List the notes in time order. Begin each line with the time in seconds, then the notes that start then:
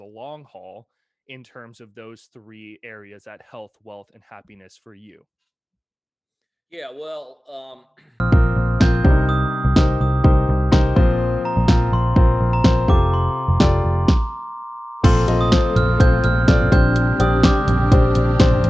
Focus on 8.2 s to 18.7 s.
Already playing: A#2 F3 C4 F4 A#4 C5 F6
8.32 A#1 C4 F4 A#4 C5, kick
8.56 A#1
8.80 A#1 C4 F4 A#4 C5 G6, kick, snare
9.04 C2 C3 G3 D4 G4 A#4 C5, kick
9.10 D#4
9.29 D#6
9.65 C2
9.76 C2 D#4 G4 A#4 C5, kick, snare
10.01 C2 D#6
10.24 C2 D#4 G4 A#4 C5, kick
10.49 C2
10.71 C2 D#4 G4 A#4 C5, kick, snare
10.96 A#1 A#2 F3 C4 F4 A#4 C5, kick
11.45 A#5
11.57 A#1
11.68 A#1 C4 F4 A#4 C5, kick, snare
11.92 A#1 C6
12.16 A#1 C4 F4 A#4 C5, kick
12.41 A#1
12.53 A#5
12.64 A#1 C4 F4 A#4 C5, kick, snare
12.88 F1 C3 F4 G4 A4 C5 D6, kick
13.13 C6
13.48 F1
13.60 F1 F4 G4 A4 D5, kick, snare
13.85 F1
14.08 kick, snare
15.03 A#1 A#2 C3 F3 A3 C4 F4 A4 C5 C6, kick, closed hi-hat, crash
15.28 A#1 C4 F4 A4 D#5, closed hi-hat
15.41 D#6
15.52 C4 F4 A4 C5, kick, snare, closed hi-hat
15.76 A#1 F6, closed hi-hat, floor tom
16.00 A#1 C4 F4 A4 C5 G6, kick, closed hi-hat
16.24 A#1 F6, closed hi-hat
16.48 A#1 C4 F4 A4 D5 F6, kick, snare, closed hi-hat
16.60 floor tom
16.72 A#1 A#2 D3 G3 C4 D4 G4 C5 G6, kick, closed hi-hat
16.96 closed hi-hat
17.20 A#1 C4 D4 G4 D5 D#6, closed hi-hat
17.43 C4 D4 G4 C5 D6, kick, snare, closed hi-hat
17.68 A#1, closed hi-hat, floor tom
17.92 A#1 C4 D4 G4 C5, kick, closed hi-hat
18.15 A#1, closed hi-hat
18.39 A#1 C4 D4 G4 C5, kick, snare, closed hi-hat
18.51 floor tom
18.63 A1, closed hi-hat